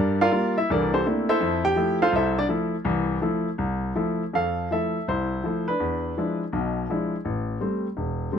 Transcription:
grand piano
Already playing: G2 D4 G4 A#4 D5
0.21 F4 A#4 D5 F5
0.32 G3 A#3 F4
0.58 E4 E5
0.70 C2 E3 D4 A4 A#4 D5
0.93 C4 G4 A4 C5
1.06 A3 A#3 C4 D4 E4
1.29 E4 A4 C5 E5
1.40 F2
1.65 G4 G5
1.76 F3 A3 E4
2.02 F4 A4 C5 F5
2.12 C2 E5
2.16 E4 A4 C5
2.39 D4 D5
2.49 F3 A3 E4
2.85 C2 E3
3.22 F3 A3 E4
3.58 C2
3.96 F3 A3 E4
4.33 F2 A4 F5
4.71 F3 A3 E4 A4 E5
5.08 C2 E4 C5
5.44 F3 A3 E4
5.68 D4 B4
5.80 E2
6.17 F3 G#3 D4 E4
6.53 B1 B2
6.90 F3 G#3 D4 E4
7.25 A1
7.61 G3 A3 C4
7.97 E1
8.32 G3 A3 C4

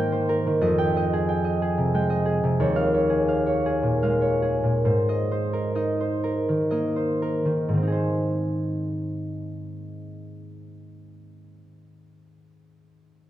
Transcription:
harp
Already playing: G#2 D#3 G#3 A#3 G#4 A#4 C5 G5
0.12 C5
0.29 A#4
0.47 D#3
0.61 F2 D#5
0.78 G5
0.96 D#5
1.13 G#4
1.29 G5
1.44 D#5
1.62 G#4
1.78 C3
1.94 G#3 G5
2.10 D#5
2.26 G#4
2.44 C3
2.60 D#2 C#5
2.76 F5
2.94 C#5
3.10 G#4
3.28 F5
3.47 C#5
3.66 G#4
3.83 A#2
4.03 G#3 F5
4.22 C#5
4.42 G#4
4.64 A#2
4.85 G#2 C5
5.09 D#5
5.32 C5
5.53 A#4
5.75 D#4 D#5
6.01 C5
6.24 A#4
6.49 D#3
6.71 A#3 D#5
6.96 C5
7.22 A#4
7.45 D#3
7.68 G#2
7.73 D#3 C4
7.83 D#4
7.87 G#4
7.92 C5

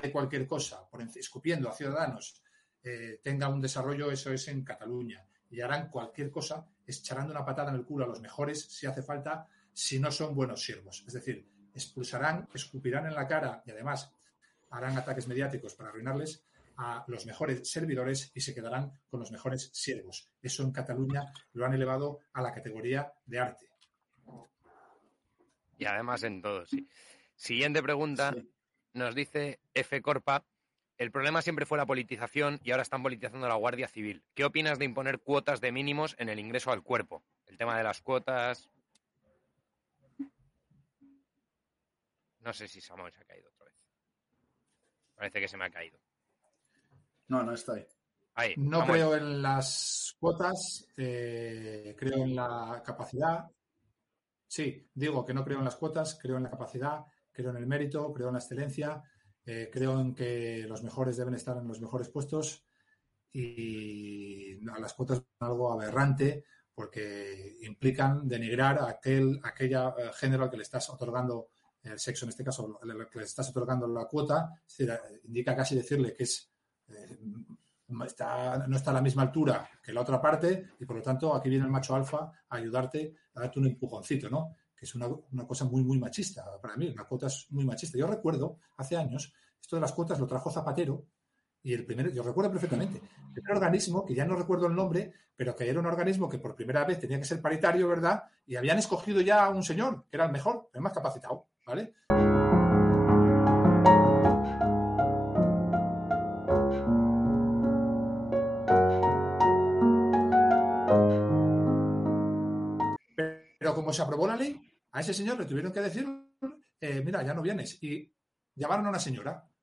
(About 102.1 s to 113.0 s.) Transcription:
felt piano
Already playing: C#2 F4 C#5
102.16 G#2
102.35 C#3
102.52 F3
102.71 G#2
102.90 C#3
103.08 G#2
103.27 C#4
103.47 C#3 G#5
103.65 F3
103.85 G#2 C#5 A#5
104.04 C#3
104.23 C#2 F5 G#5
104.61 G#2 F5
104.98 C#3 F5
105.35 F3 D#5
105.73 F5
106.11 F5
106.48 C#2 F4 C#5
106.87 A#2
107.25 C#3
107.63 C#4
108.32 C#5
108.68 F#2 A#4 F#5
109.03 A#5
109.07 C#3
109.40 A#5
109.44 F#3
109.81 A#3
110.13 G#5
110.32 F#5
110.51 F5
110.88 G#2 C5 D#5
111.29 D#3
111.67 C4
112.05 D#4
112.80 A#5

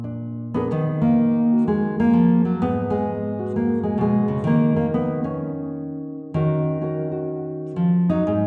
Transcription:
nylon-string guitar
Already playing: A#2
0.04 D4
0.54 B3 D4 G#4 A#4
0.71 D#3 B3
1.02 A#3
1.52 F#4
1.68 G#3
2.00 A#3
2.13 F3
2.45 F#3
2.62 G#2 B3
2.90 G#3
3.39 F#4
3.56 A#3
3.83 G#3
3.98 B2 G#3
4.28 C#3
4.44 D#3 A#3
4.76 A#3
4.94 B3
5.24 C#4
6.34 D#3 C#4 F#4 A#4
6.81 C#4 F#4 A#4
7.12 F#4
7.76 F3
8.10 F#3 D#4
8.27 G#2 G#3

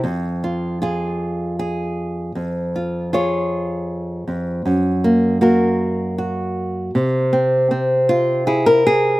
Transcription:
nylon-string guitar
0.04 F2
0.44 F4
0.82 F4 G#4
1.59 G#4
2.35 F2
2.76 F4
3.13 F4 G#4 C#5
4.28 F2
4.66 F#2
5.04 A#3
5.41 A#3 F#4 A#4
6.18 F#4
6.95 C3
7.33 C4
7.71 C4
8.09 F4
8.47 E4 G#4
8.66 A#4
8.87 G#4

